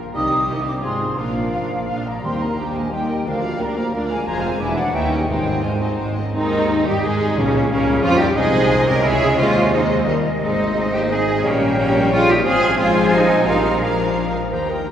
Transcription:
Already playing: D3 F3 A#3 D4 F4 A#4
0.14 C2 C3 D#3 G3 C4 D#4 G4 D#5 D#6
0.31 G3 D#4 C5
0.47 C2 C3 D#3 C4 G4 D#5
0.64 G3 D4 D#4 G4 C5 D6
0.81 G#1 G#2 F3 G#3 C4 F4 G#4 C6
0.99 C4 F4 G#4 C5
1.16 A#1 A#2 F3 D4 F4 A#4 F5
1.35 F3 A#3 D4 D5
1.53 A#1 A#2 D4 F4 F5
1.71 A#3 D4 F4 D5
1.87 A#1 A#2 D4 F4 D5 F5
2.06 A#3 D4 F4 D5 A#5
2.23 D#2 D#3 G3 C4 D#4 G4 A#4 G5 C6
2.41 A#3 D#4 A#4 D#5 A#5
2.58 D#2 F3 G3 A#3 D4 G4 G5
2.75 G#3 A#3 G4 A#4 D#5 G#5
2.92 D#2 D#3 G3 D#4 G4 D#5 G5
3.10 D#3 A#3 A#4 D#5
3.26 D2 D3 F3 D4 A#4 D5 F5
3.43 G3 A#3 D4 D5 F5
3.60 D2 G3 A#3 D4 G4 A#4 D5 A#5
3.77 F3 A#3 A#4 D5 F5
3.93 D2 A#3 D4 F4 A#4 D5 F5
4.10 G#3 A#3 A#4 D5 F5 G#5
4.26 F1 F2 F3 G#3 A#3 F4 G#4 C5 G#5 A#5
4.42 G#3 C4 F4 G#4 F5 G#5
4.59 E1 E2 E3 D4 E4 D5 E5
4.76 F#3 D4 E4 G#4 D5 F#5
4.93 D#2 D#3 E3 G3 D#4 E4 C#5 E5 G5
5.12 C#4 D#4 E4 D#5
5.28 G#1 G#2 D#3 G3 G#3 D#4 C5 G5
5.46 D#3 C4 G#4 D#5
5.63 G#1 G#2 D#3 G#3 D#4 F4 C5 G#5
5.81 C4 D#4 D#5
5.97 G#1 G#2 G#3 C5 D#5
6.17 C4 C#4 D#4 D#5
6.34 D#2 G#2 D#3 G#3 C4 D#4
6.44 D#3
6.53 G#3
6.62 D#4
6.70 C5
6.79 G#4
6.86 G2 G3 A#3 D#4 G4 D#5
6.96 C6
7.04 G#2 G#3 C4 D#4 G#4
7.13 G#4
7.30 D#4
7.37 C#2 A#2 C#3 G3 A#3 C#4
7.47 A#3
7.55 G3
7.69 C#2 C#3 G3 A#3 C#4 C#5
7.79 G4
7.87 G5
7.96 C#6
8.03 F2 F3 G#3 C#4 F4 G5
8.12 G4
8.19 G2 G3 A#3 D#4 G4 C#5
8.28 G4
8.36 C2 C3 G#3 C4 D#4 G#4 C5 D#5 G#5
8.46 C4
8.54 G#3
8.62 D#4
8.79 G#4
8.87 C#4 G4 A#4 D#5
8.96 D#6
9.03 C#2 C#3 G#3 C#4 E4 G#4 C#5 E5
9.13 C#4
9.21 G#3
9.30 E4
9.37 D#2 D#3 G#3 C#4 F4 C5 D#5
9.47 G#3
9.56 D#4
9.73 G#3 C4 D#4 G#4 C5 D#5
9.90 C6
9.99 G#5
10.07 D#2 D#3 G3 A#4 D#5
10.16 G3
10.34 A#4
10.42 G#1 G#2 G#3 C4 D#4 C5 D#5
10.51 D#3
10.59 G#3
10.68 D#4
10.76 C5
10.85 G#4
10.93 A#3 D#4 G4 D#5
11.02 C6
11.10 C4 D#4 G#4 D#5
11.18 G#4
11.35 D#4
11.43 A#1 A#2 G3 A#3 C#4 C#5 G5
11.52 A#3
11.61 G3
11.78 G3 A#3 C#4 C#5
11.86 G4
11.94 G5
12.03 C#6
12.12 G#3 C#4 F4
12.20 G4
12.29 A#3 D#4 G4
12.36 G4
12.44 G#1 G#2 F3 C4 F4 G#4 C5 G#5
12.53 F3
12.61 G#3
12.70 F4
12.77 F3 G#3 C4 F4 C5 G#5
12.87 G#4
13.12 G3 C4 D#4
13.21 G#4
13.39 F4
13.46 A#1 A#2 F3 G3 C4 D#4 A#4 F5 A#5
13.56 A#3
13.65 F3
13.81 F3 A#3 D4 A#4 F5
13.91 F4
14.08 A#5
14.17 F5
14.26 F4
14.35 A#4
14.43 F4
14.51 D#2 D#3 G3 A#3 G4 C5 G5 A#5
14.69 G3 D#4 A#4 G5 A#5
14.86 D#2 D#4 G4 G5 A#5

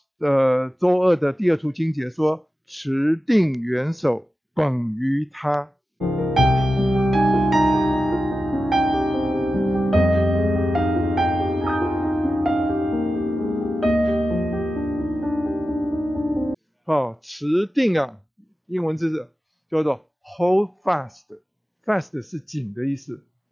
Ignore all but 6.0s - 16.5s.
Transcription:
Already playing: C#2 F3 G#3 C#4 D#4 F4 A#4 F5
6.18 A#4
6.36 C2 G5
6.58 G4
6.77 G3
6.95 G4
7.13 D#4 G#5
7.34 F4
7.52 D#4 A#5
7.73 G4
7.92 D#4
8.12 F4
8.31 D#4
8.53 C#4
8.72 D#4 G5
8.93 G4
9.14 C4
9.34 G4
9.54 G3
9.74 G4
9.93 F2 D#5
10.15 G4
10.35 G#3
10.56 G4
10.75 D#4 F5
10.96 F4
11.17 D#4 G5
11.39 G4
11.60 D#4 G#5 A#5
11.67 D#6 G6
11.81 F4
12.03 D#4
12.24 C#4
12.46 D#4 F5
12.69 G4
12.92 A#3
13.15 G4
13.38 G#3
13.60 G4
13.83 D#2 D#5
14.07 G4
14.30 F3
14.53 G4
14.76 D4
14.99 D#4
15.23 D4
15.45 G4
15.68 D4
15.91 D#4
16.15 D4
16.36 C4

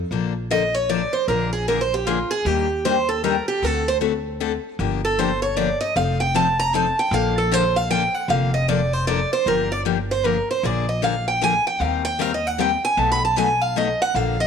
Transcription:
0.11 A#1 D3 F3 A#3 D4 A4
0.51 D3 F3 A#3 D4 A4 D#5
0.75 C#5
0.89 D3 F3 A#3 D4 A4 D5
1.13 C5
1.28 A#1 D3 F3 A#3 D4 G#4 A#4
1.53 G#4
1.68 D3 F3 A#3 D4 G#4 A#4
1.81 C5
1.94 G4
2.07 D3 F3 A#3 D4 F4 G#4
2.31 G#4
2.45 D#2 D#3 G3 A#3 D4 G4
2.85 D#3 G3 A#3 D4 G4 C5
3.09 A4
3.24 D#3 G3 A#3 D4 G4 A#4
3.48 G4
3.62 D2 D3 A3 C4 F#4 A4
3.88 C5
4.01 D3 A3 C4 F#4 A4
4.40 D3 A3 C4 F#4 A4
4.79 G1 D3 F3 A#3 D4 G4
5.05 A4
5.19 D3 F3 A#3 D4 G4 C5
5.42 C#5
5.56 D3 F3 A#3 D4 G4 D5
5.81 D#5
5.96 F1 F3 C4 D#4 A4 F5
6.20 G5
6.34 F3 C4 D#4 A4 A5
6.59 A#5
6.73 F3 C4 D#4 A4 A5
6.99 G5
7.11 A#1 D3 F3 A#3 D4 A4 F5
7.38 A4
7.52 D3 F3 A#3 D4 A4 C5
7.76 F5
7.90 D3 F3 A#3 D4 A4 G5
8.14 F#5
8.28 F1 D3 F3 A#3 D4 A4 F5
8.54 D#5
8.68 D3 F3 A#3 D4 A4 D5
8.93 C5
9.07 D3 F3 A#3 D4 A4 D5
9.33 C5
9.46 G1 D3 F3 A#3 D4 G4 A#4
9.72 D5
9.85 D3 F3 A#3 D4 G4
10.11 C5
10.24 D3 F3 A#3 D4 G4 A#4
10.51 C5
10.63 A#1 D3 F3 A#3 D4 G#4 D5
10.89 D#5
11.02 D3 F3 A#3 D4 G#4 F5
11.28 G5
11.41 D3 F3 A#3 D4 G#4 G#5
11.67 G5
11.80 D#2 D#3 G3 C4 G4 A#4 F5
12.05 G5
12.19 D#3 G3 C4 G4 A#4 F5
12.34 D#5
12.47 F#5
12.58 D#3 G3 C4 G4 A#4 G5
12.85 G#5
12.97 B1 B2 F#3 A3 D#4 F#4 A5
13.12 B5
13.25 A5
13.36 B2 F#3 A3 D#4 F#4 G#5
13.61 F5
13.76 B2 F#3 A3 D#4 F#4 D#5
14.02 F#5
14.14 A#1 D3 F3 A#3 D4 A4 F5
14.40 D#5

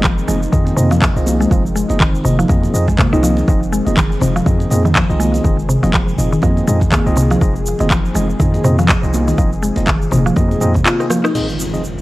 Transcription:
Already playing: F1 D#3 F3 G#3 C4 D#4
0.03 F3, kick, clap, low conga, shaker
0.18 shaker
0.28 F1 G#3 C4 D#4 F4 G#4 D#5, muted conga, high conga, low conga, shaker
0.43 shaker
0.52 F2 D#3 C4 D#4 F4 G#4 D#5, kick, shaker
0.67 muted conga, shaker
0.77 F2 C3 C4 D#4 F4 G#4 D#5, high conga, shaker
0.91 F3, low conga, shaker
1.01 F3, kick, clap, muted conga, shaker
1.16 C2 C4 D#4 F4 G#4 D#5, shaker
1.27 high conga, shaker
1.40 G#3, muted conga, shaker
1.51 F1 F3 C4 D#4 F4 G#4 D#5, kick, shaker
1.66 shaker
1.76 G#3, shaker
1.89 F1 C4 D#4 F4 G#4 D#5, muted conga, high conga, shaker
2.00 D#3, kick, clap, low conga, shaker
2.15 shaker
2.24 F1 C3 C4 D#4 F4 G#4 D#5, high conga, shaker
2.39 F3, shaker
2.48 F2 F3 C4 D#4 F4 G#4 D#5, kick, high conga, low conga, shaker
2.63 muted conga, shaker
2.74 F2 C4 D#4 F4 G#4 D#5, shaker
2.88 G#3, kick, low conga, shaker
2.98 C3, kick, clap, muted conga, high conga, shaker
3.13 C2 C4 D#4 F4 G#4 D#5, shaker
3.23 F3, high conga, shaker
3.37 muted conga, shaker
3.48 F1 F3 C4 D#4 F4 G#4 D#5, kick, shaker
3.63 shaker
3.72 G#3, shaker
3.86 F1 C4 D#4 F4 G#4 D#5, muted conga, high conga, shaker
3.97 D#3, kick, clap, low conga, shaker
4.12 shaker
4.21 F1 C3 C4 D#4 F4 G#4 D#5, muted conga, high conga, low conga, shaker
4.36 F3, shaker
4.46 F2 F3 C4 D#4 F4 G#4 D#5, kick, mid tom, shaker
4.60 muted conga, shaker
4.70 F2 C4 D#4 F4 G#4 D#5, mid tom, high conga, shaker
4.85 D#3, low conga, shaker
4.95 F3, kick, clap, muted conga, shaker
5.09 C2 C4 D#4 F4 G#4 D#5, shaker
5.20 G#3, high conga, shaker
5.34 muted conga, shaker
5.44 F1 D#3 C4 D#4 F4 G#4 D#5, kick, shaker
5.59 shaker
5.69 C3, shaker
5.83 F1 F3 C4 D#4 F4 G#4 D#5, muted conga, high conga, shaker
5.94 F3, kick, clap, low conga, shaker
6.08 shaker
6.18 F1 C4 D#4 F4 G#4 D#5, mid tom, shaker
6.32 D#3, shaker
6.42 F2 F3 C4 D#4 F4 G#4 D#5, kick, high conga, low conga, shaker
6.57 muted conga, shaker
6.67 F2 G#3 C4 D#4 F4 G#4 D#5, mid tom, shaker
6.81 kick, low conga, shaker
6.92 D#3, kick, clap, muted conga, high conga, shaker
7.06 C2 C4 D#4 F4 G#4 D#5, shaker
7.16 C3, high conga, shaker
7.30 F3, muted conga, shaker
7.41 F1 F3 C4 D#4 F4 G#4 D#5, kick, shaker
7.56 shaker
7.66 shaker
7.79 F1 D#3 C4 D#4 F4 G#4 D#5, muted conga, high conga, shaker
7.90 F3, kick, clap, low conga, shaker
8.05 shaker
8.14 F1 G#3 C4 D#4 F4 G#4 D#5, muted conga, high conga, low conga, shaker
8.30 shaker
8.40 F2 D#3 C4 D#4 F4 G#4 D#5, kick, mid tom, shaker
8.54 muted conga, shaker
8.64 F2 C3 C4 D#4 F4 G#4 D#5, mid tom, high conga, shaker
8.79 F3, low conga, shaker
8.88 F3, kick, clap, muted conga, shaker
9.03 C2 C4 D#4 F4 G#4 D#5, shaker
9.14 high conga, shaker
9.28 D#3, muted conga, shaker
9.38 F1 F3 C4 D#4 F4 G#4 D#5, kick, shaker
9.52 shaker
9.62 G#3, shaker
9.76 F1 C4 D#4 F4 G#4 D#5, muted conga, high conga, shaker
9.86 D#3, kick, clap, low conga, shaker
10.02 shaker
10.11 F1 C3 C4 D#4 F4 G#4 D#5, mid tom, high conga, low conga, shaker
10.26 F3, shaker
10.36 F2 F3 C4 D#4 F4 G#4 D#5, kick, high conga, low conga, shaker
10.51 muted conga, shaker
10.60 F2 C4 D#4 F4 G#4 D#5, mid tom, high conga, shaker
10.74 C3, kick, low conga, shaker
10.85 F4, clap, muted conga, high conga, shaker
11.00 C4 D#4 F4 G#4 D#5, cross-stick, shaker
11.10 F3, cross-stick, high conga, shaker
11.24 D#4, cross-stick, muted conga, shaker
11.35 D#3 F3 G#3 C4 D#4 F4 G#4 D#5, mid tom, crash, impact, shaker
11.49 shaker
11.60 shaker
11.74 C4 D#4 F4 G#4 D#5, shaker
11.84 shaker

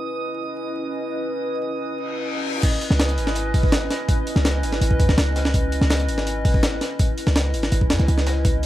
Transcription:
Already playing: C#4 E4 B4 D#5 D#6
1.90 reverse cymbal
2.63 C#4 E4 B4 D#5, kick, closed hi-hat, open hi-hat, crash
2.81 closed hi-hat, open hi-hat
2.90 C#2, snare
2.99 snare, closed hi-hat, open hi-hat
3.09 snare, closed hi-hat
3.18 G#1, closed hi-hat, open hi-hat
3.27 snare, closed hi-hat
3.35 closed hi-hat, open hi-hat
3.54 kick, open hi-hat
3.63 kick
3.72 snare, closed hi-hat, open hi-hat
3.90 snare, closed hi-hat, open hi-hat
4.09 C#4 E4 B4 D#5, kick, closed hi-hat, open hi-hat
4.27 closed hi-hat, open hi-hat
4.36 C#2, snare, closed hi-hat
4.45 snare, closed hi-hat, open hi-hat
4.63 G#1, closed hi-hat, open hi-hat
4.72 snare, closed hi-hat
4.81 G#1, closed hi-hat, open hi-hat
4.91 kick
5.00 F#2, kick, closed hi-hat, open hi-hat
5.09 C#2, snare
5.18 C#2, snare, closed hi-hat, open hi-hat
5.36 snare, closed hi-hat, open hi-hat
5.45 snare
5.54 C#4 E4 B4 D#5, kick, closed hi-hat, open hi-hat
5.72 closed hi-hat, open hi-hat
5.81 C#2, snare
5.90 snare, closed hi-hat, open hi-hat
6.00 snare, closed hi-hat
6.09 G#1, closed hi-hat, open hi-hat
6.18 snare, closed hi-hat
6.27 closed hi-hat, open hi-hat
6.45 kick, open hi-hat
6.54 kick
6.63 snare, closed hi-hat, open hi-hat
6.81 snare, closed hi-hat, open hi-hat
6.99 kick, closed hi-hat, open hi-hat
7.18 closed hi-hat, open hi-hat
7.27 C#2, snare, closed hi-hat
7.36 snare, closed hi-hat, open hi-hat
7.54 G#1, closed hi-hat, open hi-hat
7.62 snare, closed hi-hat
7.72 G#1, closed hi-hat, open hi-hat
7.81 kick
7.90 F#2, snare, closed hi-hat, open hi-hat
7.99 C#2, snare, closed hi-hat
8.08 C#2, open hi-hat
8.18 snare
8.27 snare, closed hi-hat, open hi-hat
8.45 C#4 E4 B4 D#5, kick, closed hi-hat, open hi-hat

